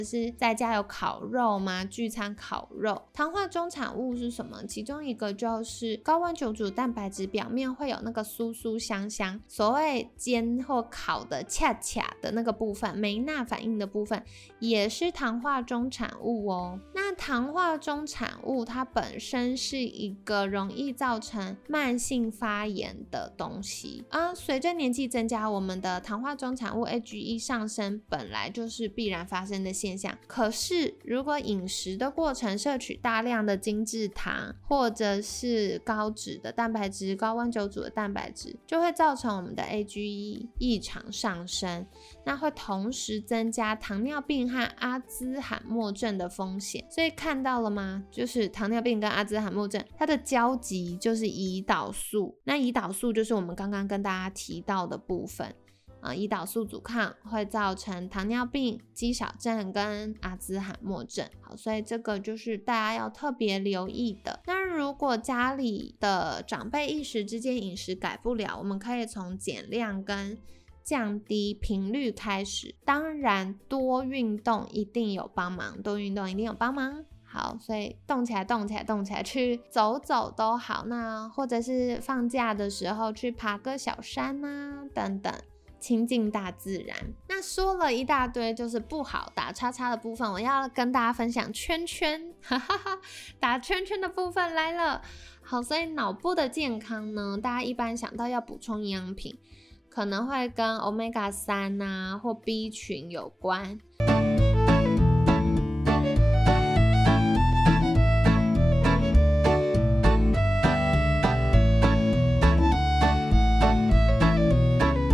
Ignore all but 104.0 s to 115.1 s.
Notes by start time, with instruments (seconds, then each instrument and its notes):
Already playing: upright bass A1, steel-string acoustic guitar A2, fiddle D5
104.07 steel-string acoustic guitar D3 A3 D4 F#4, mandolin A3 F#4 D5 A5, five-string banjo A3 D4
104.38 upright bass A1, steel-string acoustic guitar A2, fiddle C#5
104.55 fiddle A4
104.67 steel-string acoustic guitar E3 A3 C#4 E4, mandolin A3 E4 C#5 A5, five-string banjo A3 C#4 E4, fiddle C#5
104.85 fiddle B4
104.97 upright bass B1, steel-string acoustic guitar E2, fiddle A4
105.26 upright bass C#2, steel-string acoustic guitar E3 A3 C#4 E4, mandolin A3 E4 C#5 A5, five-string banjo A3 C#4 E4
105.57 upright bass D2, steel-string acoustic guitar D3
105.85 steel-string acoustic guitar D3 A3 D4 F#4, mandolin A3 F#4 D5 A5, five-string banjo A3 D4
106.03 fiddle C#5
106.16 upright bass A1, steel-string acoustic guitar A2, fiddle D5
106.34 fiddle F#5
106.45 steel-string acoustic guitar D3 A3 D4 F#4, mandolin A3 F#4 D5 A5, five-string banjo A3 D4
106.76 upright bass A1, steel-string acoustic guitar A2, fiddle E5
106.93 fiddle F#5
107.05 steel-string acoustic guitar E3 A3 C#4 E4, mandolin A3 E4 C#5 A5, five-string banjo A3 C#4 E4, fiddle G5
107.35 upright bass E1, steel-string acoustic guitar E2, fiddle A5
107.53 fiddle A5
107.65 steel-string acoustic guitar E3 A3 C#4 E4, mandolin A3 E4 C#5 A5, five-string banjo A3 C#4 E4
107.81 steel-string acoustic guitar C#4 E4, fiddle F#5
107.95 upright bass A1, steel-string acoustic guitar A2, fiddle E5
108.24 steel-string acoustic guitar E3 A3 C#4 E4, mandolin A3 E4 C#5 A5, five-string banjo A3 C#4 E4
108.55 upright bass E1, steel-string acoustic guitar E2, fiddle D5
108.72 fiddle C#5
108.81 steel-string acoustic guitar E3 A3, mandolin A3 E4 C#5 A5, fiddle A#4 B4
108.85 five-string banjo A3 C#4 E4, steel-string acoustic guitar C#4 E4
109.01 fiddle C#5
109.14 upright bass D2, steel-string acoustic guitar D3, fiddle D5
109.44 steel-string acoustic guitar D3 A3 D4 F#4, mandolin A3 F#4 D5 A5, five-string banjo A3 D4
109.74 upright bass B1, steel-string acoustic guitar A2
110.03 upright bass A1, steel-string acoustic guitar D3 A3 D4 F#4, mandolin A3 F#4 D5 A5, five-string banjo A3 D4
110.33 upright bass G1, fiddle E5
110.63 upright bass D2, steel-string acoustic guitar D3 G3 B3 G4, five-string banjo G3 B3 D4, mandolin B3 G4 D5 G5
110.93 upright bass C#2, steel-string acoustic guitar D3
111.23 upright bass B1, steel-string acoustic guitar D3 G3 B3 G4, five-string banjo G3 B3 D4, mandolin B3 G4 D5 G5
111.53 upright bass A1, steel-string acoustic guitar A2, fiddle C#5
111.82 steel-string acoustic guitar E3 A3 C#4 E4, mandolin A3 E4 C#5 A5, five-string banjo A3 C#4 E4
112.12 upright bass B1, steel-string acoustic guitar E2
112.41 upright bass C#2, steel-string acoustic guitar E3 A3 C#4 E4, mandolin A3 E4 C#5 A5, five-string banjo A3 C#4 E4
112.58 steel-string acoustic guitar C#4 E4, fiddle A5
112.72 upright bass D2, fiddle F#5
113.01 steel-string acoustic guitar D3 A3 D4 F#4, mandolin A3 F#4 D5 A5, five-string banjo A3 D4
113.31 upright bass A1, steel-string acoustic guitar A2, fiddle F#5
113.60 steel-string acoustic guitar D3 A3 D4 F#4, mandolin A3 F#4 D5 A5, five-string banjo A3 D4
113.91 upright bass A1, steel-string acoustic guitar A2, fiddle E5
114.08 fiddle C#5
114.20 upright bass A1, steel-string acoustic guitar E3 A3 C#4 E4, mandolin A3 E4 C#5 A5, five-string banjo A3 C#4 E4, fiddle E5
114.36 fiddle D5
114.50 upright bass B1, steel-string acoustic guitar B2, fiddle C#5
114.80 upright bass C#2, steel-string acoustic guitar C#3, mandolin A3 E4 C#5 A5, five-string banjo A3 C#4 E4
114.96 fiddle B4
115.10 upright bass D2, steel-string acoustic guitar D3, fiddle A4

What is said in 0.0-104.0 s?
是在家有烤肉吗？聚餐烤肉，糖化中产物是什么？其中一个就是高温久煮蛋白质表面会有那个酥酥香香，所谓煎或烤的恰恰的那个部分，梅纳反应的部分也是糖化中产物哦。糖化中产物它本身是一个容易造成慢性发炎的东西啊。随着年纪增加，我们的糖化中产物 AGE 上升本来就是必然发生的现象。可是，如果饮食的过程摄取大量的精制糖，或者是高脂的蛋白质、高温久煮的蛋白质，就会造成我们的 AGE 异常上升，那会同时增加糖尿病和阿兹海默症的风险。所以看到了吗？就是糖尿病跟阿兹海默症，它的交集就是胰岛素。那胰岛素就是我们刚刚跟大家提到的部分。啊，胰岛素阻抗会造成糖尿病、肌少症跟阿兹海默症。好，所以这个就是大家要特别留意的。那如果家里的长辈一时之间饮食改不了，我们可以从减量跟降低频率开始。当然，多运动一定有帮忙，多运动一定有帮忙。好，所以动起来，动起来，动起来，去走走都好。那或者是放假的时候去爬个小山啊，等等。亲近大自然。那说了一大堆，就是不好打叉叉的部分，我要跟大家分享圈圈，哈哈哈，打圈圈的部分来了。好，所以脑部的健康呢，大家一般想到要补充营养品，可能会跟 omega 三啊或 B 群有关。